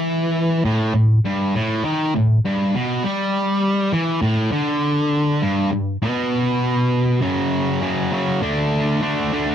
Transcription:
X:1
M:4/4
L:1/8
Q:1/4=100
K:Glyd
V:1 name="Distorted electric guitar" clef=bass
E,2 A,, A,, G,, A,, ^D, A,, | G,, B,, G,3 E, A,, D,- | D,2 G,, G,, B,,4 | [F,,C,F,]2 [F,,C,F,] [F,,C,F,] [D,A,D]2 [D,A,D] [D,A,D] |]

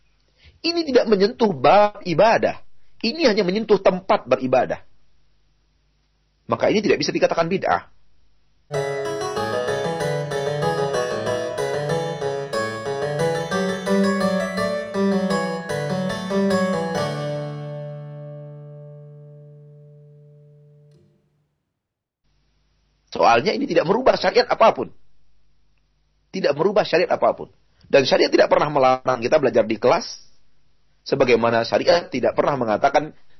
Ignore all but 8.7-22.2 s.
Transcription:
X:1
M:3/4
L:1/16
Q:1/4=83
K:D
V:1 name="Harpsichord"
e2 E F ^G2 A2 B2 A2 | ^G2 F2 E2 B2 A4 | c4 B A G A B c d e | d4 c2 B2 A2 c2 |
[A,Df]12- | [A,Df]12 |]
V:2 name="Harpsichord" clef=bass
C,4 A,, B,, C, E, D,2 C, D, | E, C, B,, A,, B,,2 C, D, E,2 C,2 | A,,2 C, D, E,2 F,2 G,2 F,2 | A,2 G, F, E,2 D, F, A, G, F, E, |
D,12- | D,12 |]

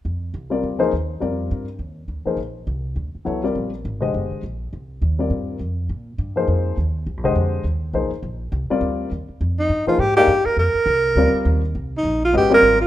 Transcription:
X:1
M:4/4
L:1/8
Q:"Swing" 1/4=205
K:Fdor
V:1 name="Alto saxophone"
z8 | z8 | z8 | z8 |
z8 | z8 | z8 | z8 |
z E2 F G G2 B | B6- B z | z E2 F G B2 F |]
V:2 name="Grand piano"
z3 [G,CFBd]2 [F,B,EAc] z2 | [G,CFBd]3 z4 [F,B,EAc] | z6 [_G,=B,=E=A_d] [=G,CF_B=d]- | [G,CFBd] z2 [D,A,Gce]3 z2 |
z3 [G,CFBd]3 z2 | z3 [F,B,EAc]3 z2 | z [D,A,Gce]3 z2 [F,B,EAc] z | z3 [G,CFBd]3 z2 |
z3 [F,B,EAc] z [B,EAdf] z2 | z4 [G,CFBd]3 z | z4 [A,_D_G=Be] [=G,CF_B=d]2 z |]
V:3 name="Upright bass" clef=bass
F,,2 C,,2 D,,2 E,,2 | F,,2 G,,2 E,,2 D,, z | B,,,2 C,,2 D,, z C,,2 | B,,,2 A,,,2 G,,, z B,,,2 |
C,,2 E,,2 G,,2 F,,2 | B,,2 G,,2 F,,2 E,,2 | (3C,, B,,, F,,, F,,2 E,,2 =B,,, z | B,,,2 C,, z D,,2 E,, z |
F,,2 G,, z A,,2 G,, z | F,, z C,,2 D,, z E,,2 | C,,2 B,,,2 G,,,2 A,,,2 |]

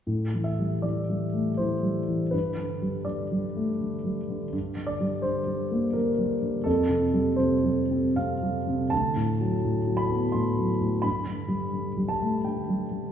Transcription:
X:1
M:3/4
L:1/8
Q:1/4=83
K:Gmix
V:1 name="Grand piano"
z e d2 c2 | B2 d3 z | z d c2 _B2 | A2 c2 f2 |
a3 b c'2 | b3 a g z |]
V:2 name="Grand piano" clef=bass
(3A,, E, G, (3E, G, A, (3E, G, E, | (3G,, D, G, (3D, G, A, (3D, G, D, | (3G,, D, G, (3D, G, _B, (3D, G, D, | (3F,, C, G, (3C, G, C (3C, G, C, |
(3D,, A,, ^F, (3A,, F, B, (3A,, F, A,, | (3G,, D, G, (3D, G, A, (3D, G, D, |]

